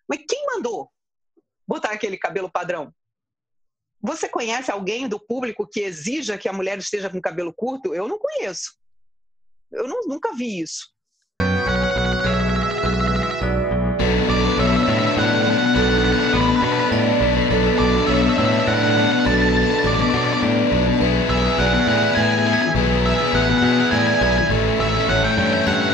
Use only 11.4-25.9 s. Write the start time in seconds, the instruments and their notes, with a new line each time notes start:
Already playing: picked electric bass F#2, clean electric guitar B2 F#3 B3, analog synth pad B3 F#4 C#5, vibraphone B4
11.40 lead electric guitar G5
11.66 picked electric bass B1, clean electric guitar C#4, vibraphone C#5, lead electric guitar F#5
11.76 lead electric guitar F#5
11.84 lead electric guitar F#5
11.91 clean electric guitar F#3, lead electric guitar F#5
11.96 picked electric bass B1, lead electric guitar F#5
12.06 lead electric guitar F#5
12.13 lead electric guitar F#5
12.20 analog synth pad G#3, vibraphone G#4, lead electric guitar F#5
12.24 picked electric bass B1, clean electric guitar B2, analog synth pad F#4 E5, lead electric guitar E5
12.34 lead electric guitar E5
12.41 lead electric guitar E5
12.50 lead electric guitar E5
12.54 clean electric guitar G#3, lead electric guitar E5
12.63 lead electric guitar E5
12.71 lead electric guitar E5
12.78 lead electric guitar E5
12.83 picked electric bass B1, clean electric guitar E3, vibraphone B4, lead electric guitar E5
12.94 lead electric guitar E5
13.01 lead electric guitar E5
13.08 lead electric guitar E5
13.13 clean electric guitar G#3, lead electric guitar E5
13.23 lead electric guitar E5
13.31 lead electric guitar E5
13.41 picked electric bass B1, clean electric guitar B3, vibraphone D5
13.71 picked electric bass B1, clean electric guitar E3
13.99 picked electric bass B1, distorted electric guitar B2 F#3 B3 D4, analog synth pad D4 A4 B5, vibraphone A4
14.28 picked electric bass B1, lead electric guitar D5
14.43 distorted electric guitar F#3 B3 D4
14.58 picked electric bass B1, distorted electric guitar B2 F#3 B3 D4, vibraphone C#5, lead electric guitar E5
14.67 lead electric guitar E5
14.72 muted distorted electric guitar stroke
14.77 lead electric guitar E5
14.83 distorted electric guitar B2, lead electric guitar E5
14.88 picked electric bass A2, distorted electric guitar F#3 B3 D4, lead electric guitar E5
14.99 lead electric guitar E5
15.06 lead electric guitar E5
15.17 picked electric bass A2, vibraphone D5, lead electric guitar F#5
15.26 lead electric guitar F#5
15.35 lead electric guitar F#5
15.42 distorted electric guitar B2, lead electric guitar F#5
15.47 distorted electric guitar F#3 B3 D4, lead electric guitar F#5
15.58 lead electric guitar F#5, muted distorted electric guitar stroke
15.66 lead electric guitar F#5
15.75 picked electric bass B1, distorted electric guitar B2 F#3 B3 D4, vibraphone A4, lead electric guitar F#5
15.82 lead electric guitar F#5
15.90 lead electric guitar F#5
15.98 lead electric guitar F#5
16.04 lead electric guitar F#5
16.12 lead electric guitar F#5
16.18 distorted electric guitar F#3 B3 D4, lead electric guitar F#5
16.29 distorted electric guitar B2, lead electric guitar F#5
16.33 picked electric bass A1, distorted electric guitar F#3 B3 D4, lead electric guitar B4, vibraphone B4
16.41 lead electric guitar B4
16.48 lead electric guitar B4, muted distorted electric guitar stroke
16.56 lead electric guitar B4
16.61 distorted electric guitar B2 F#3 B3 D4, picked electric bass B2, lead electric guitar B4
16.72 lead electric guitar B4
16.80 lead electric guitar B4
16.91 picked electric bass A2, vibraphone D5
17.20 picked electric bass B1, distorted electric guitar B2 F#3 B3 D4
17.35 muted distorted electric guitar stroke
17.49 picked electric bass B1, distorted electric guitar B2 F#3 B3 D4, vibraphone A4
17.78 picked electric bass B1, lead electric guitar D5
17.94 distorted electric guitar F#3 B3 D4
18.07 picked electric bass B1, distorted electric guitar B2 F#3 B3 D4, vibraphone C#5, lead electric guitar E5
18.14 lead electric guitar E5
18.22 lead electric guitar E5, muted distorted electric guitar stroke
18.29 lead electric guitar E5
18.36 picked electric bass A2, distorted electric guitar B2 F#3 B3 D4, lead electric guitar E5
18.45 lead electric guitar E5
18.52 lead electric guitar E5
18.60 lead electric guitar E5
18.67 picked electric bass A2, vibraphone D5, lead electric guitar F#5
18.74 lead electric guitar F#5
18.83 lead electric guitar F#5
18.90 lead electric guitar F#5
18.95 distorted electric guitar B2 F#3 B3 D4, lead electric guitar F#5
19.05 lead electric guitar F#5
19.11 lead electric guitar F#5, muted distorted electric guitar stroke
19.20 lead electric guitar F#5
19.26 picked electric bass B1, distorted electric guitar B2 F#3 B3 D4, vibraphone A4, lead electric guitar A5
19.34 lead electric guitar A5
19.42 lead electric guitar A5
19.49 lead electric guitar A5
19.57 lead electric guitar A5
19.63 lead electric guitar A5
19.68 distorted electric guitar F#3 B3 D4, lead electric guitar A5
19.79 lead electric guitar A5
19.83 picked electric bass A1, distorted electric guitar B2 F#3 B3 D4, vibraphone B4, lead electric guitar D5
19.94 lead electric guitar D5
19.99 lead electric guitar D5, muted distorted electric guitar stroke
20.10 distorted electric guitar B2 F#3, lead electric guitar D5
20.14 picked electric bass B2, distorted electric guitar B3 D4, lead electric guitar D5
20.24 lead electric guitar D5
20.33 lead electric guitar D5
20.43 picked electric bass A2, vibraphone D5
20.71 picked electric bass B1, distorted electric guitar B2 F#3 B3 D4
20.86 muted distorted electric guitar stroke
21.00 picked electric bass B1, distorted electric guitar B2 E3 B3 E4 G#4, analog synth pad G#4 E5 B5, vibraphone B4
21.29 picked electric bass B1, lead electric guitar E5
21.44 distorted electric guitar B3 E4 G#4
21.57 picked electric bass B1, distorted electric guitar B2 E3 B3 E4 G#4, vibraphone D5, lead electric guitar F#5
21.66 lead electric guitar F#5
21.74 lead electric guitar F#5, muted distorted electric guitar stroke
21.80 lead electric guitar F#5
21.87 picked electric bass A2, distorted electric guitar E3 B3 E4 G#4, lead electric guitar F#5
21.97 lead electric guitar F#5
22.04 lead electric guitar F#5
22.12 lead electric guitar F#5 G#5
22.17 picked electric bass A2, vibraphone E5
22.22 lead electric guitar G#5
22.31 lead electric guitar G#5
22.39 lead electric guitar G#5
22.45 distorted electric guitar E3 B3 E4 G#4, lead electric guitar G#5
22.53 lead electric guitar G#5
22.62 lead electric guitar G#5, muted distorted electric guitar stroke
22.75 picked electric bass B1, distorted electric guitar B2 E3 B3 E4 G#4, vibraphone B4
23.06 lead electric guitar E5
23.18 distorted electric guitar B3 E4 G#4
23.33 picked electric bass A1, distorted electric guitar B2 E3 B3 E4 G#4, vibraphone B4, lead electric guitar F#5
23.42 lead electric guitar F#5
23.48 lead electric guitar F#5, muted distorted electric guitar stroke
23.58 distorted electric guitar E3, lead electric guitar F#5
23.62 picked electric bass B2, distorted electric guitar B3 E4 G#4, lead electric guitar F#5
23.73 lead electric guitar F#5
23.80 lead electric guitar F#5
23.91 picked electric bass A2, vibraphone D5, lead electric guitar G#5
23.99 lead electric guitar G#5
24.07 lead electric guitar G#5
24.14 lead electric guitar G#5
24.21 picked electric bass B1, distorted electric guitar E3 B3 E4 G#4, lead electric guitar G#5
24.31 lead electric guitar G#5
24.36 lead electric guitar G#5, muted distorted electric guitar stroke
24.49 picked electric bass A1, distorted electric guitar A2 E3 A3 C#4 E4, analog synth pad A4 C#6, vibraphone A4
24.79 picked electric bass A1, lead electric guitar E5
24.93 distorted electric guitar A3 C#4 E4
25.07 picked electric bass A1, distorted electric guitar A2 E3 A3 C#4 E4, vibraphone C#5, lead electric guitar F#5
25.22 lead electric guitar G5, muted distorted electric guitar stroke
25.32 lead electric guitar G5
25.36 picked electric bass G2, distorted electric guitar E3 A3 C#4 E4, lead electric guitar G5
25.47 lead electric guitar G5
25.53 lead electric guitar G5
25.61 lead electric guitar G5
25.67 picked electric bass G2, vibraphone E5, lead electric guitar F#5
25.74 lead electric guitar F#5
25.82 lead electric guitar F#5
25.90 lead electric guitar F#5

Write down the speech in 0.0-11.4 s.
Mas quem mandou botar aquele cabelo padrão? Você conhece alguém do público que exija que a mulher esteja com cabelo curto? Eu não conheço. Eu não, nunca vi isso.